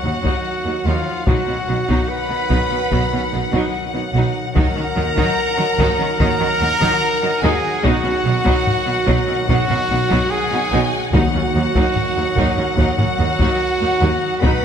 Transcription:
Already playing: D#3 F#3 F#4 F#5
0.03 D#2 F#3 D#4
0.23 D#2 F#3 D#4, taiko
0.64 D#2 F#3 D#4
0.85 D#2 F3 F#3 D#4 F4 F5
1.27 B1 B2 D#3 F#3 D#4 F#4 F#5, taiko
1.47 B2 F#3 C#4
1.68 B1 B2 F#3 D#4
1.88 B2 F#3 D#4, taiko
2.09 B4 B5
2.29 B2 F#3 D#4
2.49 B1 B2 F#3 D#4, taiko
2.69 B2 F#3 C#4
2.90 B1 B2 F#3 D#4, taiko
3.12 B2 F#3 C#4
3.32 B1 B2 F#3 D#4
3.52 B2 F#3 D#4, taiko
3.94 B2 F#3 D#4
4.13 B1 B2 F#3 D#4
4.55 D#2 D#3 F#3 D#4 A#4 F#5 A#5, taiko
4.75 D#3 F#3 C#4
4.96 D#2 D#3 F#3 D#4
5.16 D#3 F#3 D#4, taiko
5.57 D#3 F#3 D#4
5.78 D#2 D#3 F#3 D#4, taiko
5.99 D#3 F#3 C#4
6.19 D#2 D#3 F#3 D#4 A#4 A#5, taiko
6.39 D#3 F#3 C#4
6.60 D#2 D#3 F#3 D#4
6.81 D#3 F#3 D#4, taiko
7.22 D#3 F#3 D#4
7.43 D#2 D#3 F#3 D#4 G#4 G#5
7.83 B1 B2 D#3 F#3 D#4 F#4 F#5, taiko
8.04 B2 F#3 C#4
8.25 B1 B2 F#3 D#4
8.44 B2 F#3 D#4, taiko
8.67 taiko low-mid
8.86 B2 F#3 D#4
9.07 B1 B2 F#3 D#4, taiko
9.28 B2 F#3 C#4
9.48 B1 B2 F#3 D#4 F#4 F#5, taiko
9.68 B2 F#3 C#4, taiko low-mid
9.89 B1 B2 F#3 D#4
10.10 B2 F#3 D#4, taiko
10.30 G#4 G#5
10.52 B2 F#3 D#4
10.71 B1 B2 F#3 D#4
11.13 D#2 D#3 F#3 D#4 F#4 F#5, taiko
11.34 D#2 F#3 C#4
11.54 D#2 F#3 D#4
11.75 D#2 F#3 D#4, taiko
11.96 taiko low-mid
12.16 D#2 F#3 D#4
12.36 D#2 F#3 D#4, taiko
12.57 D#2 F#3 C#4
12.76 D#2 F#3 D#4 F#4 F#5, taiko
12.97 D#2 F#3 C#4, taiko low-mid
13.18 D#2 F#3 D#4
13.39 D#2 F#3 D#4, taiko
13.80 D#2 F#3 D#4
14.01 D#2 F#3 D#4
14.42 B1 B2 D#3 F#3 D#4 B4 F#5 B5, taiko

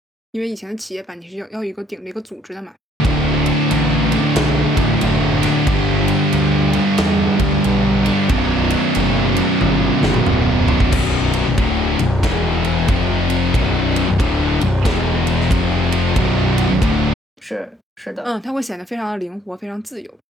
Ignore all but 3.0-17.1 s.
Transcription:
3.04 D1 D2 A2 D3 F#3 A3 D4, kick, ride
3.46 ride
3.71 A1, ride
4.12 D2 A2 D3, ride
4.36 B1, snare, ride
4.76 A1 D2 A2 D3, kick, ride
5.01 F#1 D2 A2 D3, ride
5.42 D2 A2 D3 F#3 A3 D4, snare, ride
5.65 G1 G2 D3 G3 B3 D4 G4, kick, ride
6.08 ride
6.32 D2, ride
6.73 G2 D3 G3, ride
6.98 E2, snare, ride
7.39 D2 G2 D3 G3, kick, ride
7.63 B1 G2 D3 G3, ride
8.04 G2 D3 G3 B3 D4 G4, ride
8.29 B0 B1 F#2 B2 F#3 D4, kick, ride
8.70 ride
8.95 F#1, ride
9.36 B1 F#2 B2, ride
9.61 G1, high tom
10.02 F#1 B1 F#2 B2, snare
10.14 mid tom
10.26 D1 B1 F#2 B2, mid tom
10.67 B1 F#2 B2 F#3 D4, floor tom
10.80 kick
10.92 B0 B1 F#2 B2, kick, crash
11.33 ride
11.46 B0 B1 F#2
11.58 D1 D2 A2 D3, kick, ride
11.99 B0 B1 F#2, ride
12.23 E1 E2 B2 E3, kick, snare, ride
12.65 ride
12.88 F1 F2 C3 F3, kick, ride
13.30 ride
13.54 B0 B1 F#2 B2, kick, ride
13.96 ride
14.07 B0 B1 F#2
14.19 D1 D2 A2 D3, kick, ride
14.60 B0 B1 F#2, ride
14.85 E1 E2 B2 E3, kick, snare, ride
15.27 ride
15.40 snare
15.50 F1 F2 C3 F3, kick, ride
15.92 ride
16.16 B0 B1 F#2 B2, kick, ride
16.58 ride
16.69 B0 B1 F#2
16.82 D1 D2 A2 D3, kick, ride

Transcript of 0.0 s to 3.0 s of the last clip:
因为以前的企业版你是要要一个顶着一个组织的嘛，